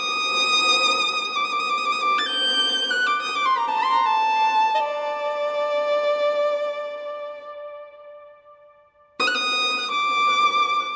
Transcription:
0.00 1.37 D#6 loud
1.36 1.46 D6 medium
1.44 1.54 D#6 medium
1.52 1.61 D6 medium
1.60 1.71 D#6 medium
1.69 1.79 D6 medium
1.77 1.87 D#6 medium
1.85 1.93 D6 medium
1.92 2.03 D#6 medium
2.01 2.20 D6 medium
2.18 2.27 A6 medium
2.26 2.92 G6 medium
2.91 3.08 F#6 medium
3.07 3.20 D6 medium
3.22 3.37 D#6 medium
3.36 3.47 D6 medium
3.46 3.59 C6 medium
3.58 3.69 A#5 medium
3.68 3.70 A5 medium
3.68 3.75 A#5 medium
3.74 3.80 A5 medium
3.79 3.93 C6 medium
3.91 4.07 A#5 medium
4.06 4.77 A5 medium
4.75 4.82 D#5 soft
4.81 7.48 D5 medium
9.20 9.29 D#6 medium
9.27 9.36 F#6 medium
9.34 9.91 D#6 medium
9.91 10.95 D6 medium

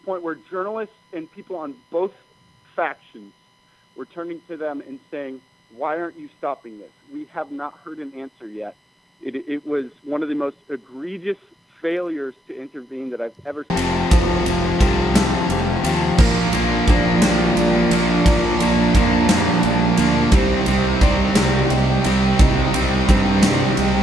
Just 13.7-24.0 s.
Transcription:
13.70 14.12 F3 medium
13.70 20.29 F4 medium
13.70 15.19 G4 medium
13.70 14.09 C5 medium
13.70 16.14 C5 medium
13.70 14.09 G5 medium
13.70 16.15 A5 medium
13.76 14.03 F1 loud
13.76 14.08 F2 medium
13.76 14.09 C3 loud
13.76 14.10 F3 loud
13.76 14.80 C4 medium
13.76 ride medium
14.09 14.38 F1 loud
14.09 14.43 F2 loud
14.09 14.44 C3 loud
14.09 14.46 F3 loud
14.09 14.47 F3 medium
14.09 14.80 C5 loud
14.09 16.17 F5 medium
14.09 kick loud
14.09 ride loud
14.44 14.72 F1 medium
14.44 14.78 F2 medium
14.44 14.79 C3 loud
14.44 14.80 F3 loud
14.44 16.53 F3 medium
14.44 ride medium
14.79 15.34 C2 loud
14.79 15.12 F2 medium
14.79 15.12 C3 loud
14.79 15.14 F3 loud
14.79 15.83 C4 medium
14.79 15.49 A4 medium
14.79 kick medium
14.79 ride medium
15.13 15.82 F2 loud
15.13 15.83 C3 loud
15.13 15.84 F3 loud
15.13 16.19 A3 medium
15.13 snare loud
15.13 ride loud
15.49 15.76 F1 medium
15.49 17.57 G4 medium
15.49 16.18 C5 medium
15.49 ride medium
15.83 16.10 D#2 medium
15.83 16.16 F2 medium
15.83 16.16 C3 medium
15.83 16.18 F3 loud
15.83 16.18 C4 medium
15.83 ride medium
16.18 16.45 A#1 loud
16.18 16.53 A#2 loud
16.18 17.91 A#2 medium
16.18 16.53 F3 loud
16.18 16.54 A#3 loud
16.18 16.87 A#4 medium
16.18 20.29 A#4 medium
16.18 20.29 D5 medium
16.18 18.24 G5 medium
16.18 kick loud
16.18 crash loud
16.53 16.79 A#1 medium
16.53 16.87 A#2 medium
16.53 18.26 D3 medium
16.53 16.88 F3 medium
16.53 16.88 A#3 medium
16.53 ride medium
16.87 17.14 A#1 loud
16.87 17.21 A#2 medium
16.87 17.22 F3 medium
16.87 17.22 A#3 medium
16.87 17.90 D4 medium
16.87 17.56 C5 medium
16.87 kick medium
16.87 ride medium
17.22 17.49 A#1 loud
17.22 17.90 A#2 loud
17.22 17.91 F3 loud
17.22 19.29 G3 medium
17.22 17.92 A#3 loud
17.22 snare loud
17.22 ride loud
17.56 17.83 A#1 loud
17.56 19.29 F4 medium
17.56 18.24 D5 medium
17.56 ride medium
17.91 18.17 A#1 medium
17.91 18.25 A#2 medium
17.91 18.26 F3 medium
17.91 18.26 A#3 medium
17.91 18.94 D4 medium
17.91 ride medium
18.25 18.52 A#1 loud
18.25 19.98 A#2 medium
18.25 18.60 A#2 loud
18.25 18.61 F3 loud
18.25 18.61 A#3 loud
18.25 18.94 D5 medium
18.25 20.30 A5 medium
18.25 kick loud
18.25 ride loud
18.60 18.86 A#1 medium
18.60 18.94 A#2 medium
18.60 20.33 D3 medium
18.60 18.95 F3 loud
18.60 18.96 A#3 loud
18.60 ride medium
18.94 19.48 F2 loud
18.94 19.28 A#2 medium
18.94 19.29 F3 loud
18.94 19.30 A#3 loud
18.94 19.97 D4 medium
18.94 19.64 A#4 medium
18.94 kick medium
18.94 ride medium
19.29 19.97 A#2 loud
19.29 19.98 F3 loud
19.29 21.36 G3 medium
19.29 19.99 A#3 loud
19.29 snare loud
19.29 ride loud
19.63 19.90 A#1 loud
19.63 20.33 F4 medium
19.63 20.32 D5 medium
19.63 ride medium
19.97 20.25 D2 loud
19.97 20.31 A#2 medium
19.97 20.31 F3 medium
19.97 20.32 A#3 loud
19.97 20.33 D4 medium
19.97 ride medium
20.32 20.59 C2 loud
20.32 20.66 C3 loud
20.32 22.05 C3 medium
20.32 20.67 G3 loud
20.32 20.68 C4 loud
20.32 24.03 D#4 medium
20.32 24.03 G4 medium
20.32 21.01 C5 loud
20.32 22.37 C5 medium
20.32 24.03 G5 medium
20.32 kick loud
20.32 ride loud
20.66 20.94 C2 loud
20.66 21.01 C3 medium
20.66 22.39 D#3 medium
20.66 21.02 G3 loud
20.66 21.02 C4 loud
20.66 ride medium
21.01 21.28 C2 loud
21.01 21.35 C3 medium
21.01 21.36 G3 loud
21.01 21.36 C4 loud
21.01 22.05 C4 medium
21.01 21.70 D5 medium
21.01 kick medium
21.01 ride medium
21.35 21.62 C2 loud
21.35 22.04 C3 loud
21.35 23.43 G3 medium
21.35 22.05 G3 loud
21.35 22.05 C4 loud
21.35 snare loud
21.35 ride loud
21.70 21.97 C2 loud
21.70 23.78 G4 medium
21.70 22.38 D#5 medium
21.70 ride medium
22.04 22.32 C2 loud
22.04 22.38 C3 medium
22.04 22.40 G3 loud
22.04 23.08 C4 medium
22.04 22.40 C4 loud
22.04 ride medium
22.39 22.66 C2 loud
22.39 22.72 C3 loud
22.39 24.03 C3 medium
22.39 22.73 G3 loud
22.39 22.73 C4 loud
22.39 24.03 D#5 medium
22.39 23.08 D#5 medium
22.39 kick loud
22.39 ride loud
22.73 23.00 C2 loud
22.73 23.07 C3 medium
22.73 24.03 D#3 medium
22.73 23.09 G3 loud
22.73 23.08 C4 medium
22.73 ride medium
23.08 23.62 G2 loud
23.08 23.41 C3 medium
23.08 23.42 G3 loud
23.08 24.03 C4 medium
23.08 23.42 C4 loud
23.08 23.77 C5 medium
23.08 kick medium
23.08 ride loud
23.42 24.03 C3 loud
23.42 24.03 G3 loud
23.42 24.03 G3 medium
23.42 24.03 C4 loud
23.42 snare loud
23.42 ride loud
23.77 24.03 C2 medium
23.77 24.03 G4 medium
23.77 24.03 D#5 medium
23.77 ride medium

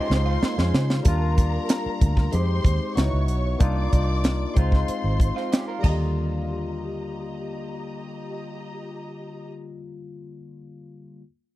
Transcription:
0.00 1.01 G#3 medium
0.00 0.25 C#4 medium
0.00 1.03 D#4 medium
0.00 1.04 F4 medium
0.00 0.24 G4 medium
0.00 1.02 C5 medium
0.00 1.03 C5 medium
0.00 0.39 D#5 loud
0.00 1.03 C6 loud
0.10 0.36 C#2 medium
0.10 snare medium
0.26 0.41 C4 medium
0.26 0.41 F4 medium
0.42 0.57 A#3 medium
0.42 0.57 D#4 medium
0.42 muted fingered electric bass stroke soft
0.42 snare medium
0.58 0.71 F2 medium
0.58 1.04 G#3 medium
0.58 1.03 C#4 medium
0.58 snare medium
0.74 1.00 C#3 loud
0.74 snare loud
0.90 snare medium
1.03 1.57 D#2 loud
1.03 2.29 G3 medium
1.03 2.30 A#3 medium
1.03 2.31 D4 medium
1.03 2.30 A#4 medium
1.03 2.30 A#5 loud
1.03 kick loud
1.03 closed hi-hat loud
1.08 2.32 F4 medium
1.38 kick medium
1.38 closed hi-hat medium
1.69 snare loud
1.69 closed hi-hat loud
1.86 muted fingered electric bass stroke soft
2.01 2.27 D2 medium
2.01 kick loud
2.01 closed hi-hat medium
2.17 kick medium
2.17 snare soft
2.32 2.59 F2 loud
2.32 2.96 G#3 medium
2.32 2.97 C4 medium
2.32 2.95 D#4 medium
2.32 2.98 G4 medium
2.32 2.96 C5 medium
2.32 2.96 C6 loud
2.32 closed hi-hat medium
2.65 2.78 D#2 medium
2.65 kick loud
2.65 closed hi-hat medium
2.95 3.10 C#2 loud
2.95 3.60 B3 medium
2.95 3.59 D#4 medium
2.95 3.61 E4 medium
2.95 3.61 F#4 medium
2.95 3.59 C#5 medium
2.95 3.59 C#6 medium
2.95 snare loud
2.95 closed hi-hat medium
3.13 3.29 C#2 medium
3.28 3.54 B1 loud
3.28 closed hi-hat medium
3.59 3.86 C2 loud
3.59 4.55 A#3 medium
3.59 4.56 D4 medium
3.59 4.56 D#4 medium
3.59 4.57 F4 loud
3.59 4.54 D5 medium
3.59 4.54 D6 medium
3.59 kick loud
3.59 closed hi-hat medium
3.93 4.44 C2 loud
3.93 kick medium
3.93 closed hi-hat medium
4.24 snare loud
4.24 closed hi-hat medium
4.54 4.82 C#2 loud
4.54 5.80 G#3 medium
4.54 5.81 C4 medium
4.54 5.82 D#4 medium
4.54 5.82 C5 medium
4.54 5.81 C6 medium
4.54 kick medium
4.54 closed hi-hat medium
4.59 5.83 F4 medium
4.72 kick medium
4.72 snare soft
4.88 muted fingered electric bass stroke soft
4.88 closed hi-hat loud
5.04 5.30 G#1 medium
5.20 kick medium
5.20 closed hi-hat medium
5.36 5.52 C4 medium
5.36 5.51 F4 medium
5.36 snare soft
5.52 5.68 C#4 medium
5.52 5.67 G4 medium
5.52 snare loud
5.52 closed hi-hat medium
5.68 5.83 F4 medium
5.68 5.83 A#4 medium
5.79 9.68 G3 medium
5.79 9.72 A#3 medium
5.84 9.74 D#2 medium
5.84 9.75 D3 medium
5.84 9.47 G4 medium
5.84 9.47 D#5 medium
5.84 9.47 A#5 medium
5.84 kick loud
5.84 crash medium
5.89 9.78 F4 medium

